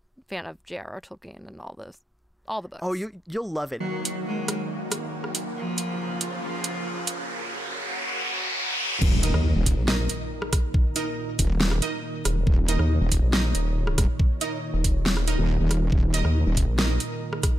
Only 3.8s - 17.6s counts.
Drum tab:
CC |----------------|----------------|----------------|x---------------|
HH |--x---x---x---x-|--x---x---x---x-|----------------|--x---x---x---x-|
SD |------r---r--r--|----------------|----------------|---r----o----rr-|
BD |----------------|----------------|----------------|o-----o-------o-|

CC |----------------|----------------|----------------|----------------|
HH |--x---x---x---x-|--x---x---x---x-|--x---x---x---x-|--x---x---x---x-|
SD |--------or----r-|---r----o----rr-|--------or----r-|---r----o----rr-|
BD |o-----o---------|o-----o-------o-|o-----o---------|o-----o-------o-|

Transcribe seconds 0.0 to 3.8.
fan of J.R.R. Tolkien and all those all the books. Oh, you you'll love it.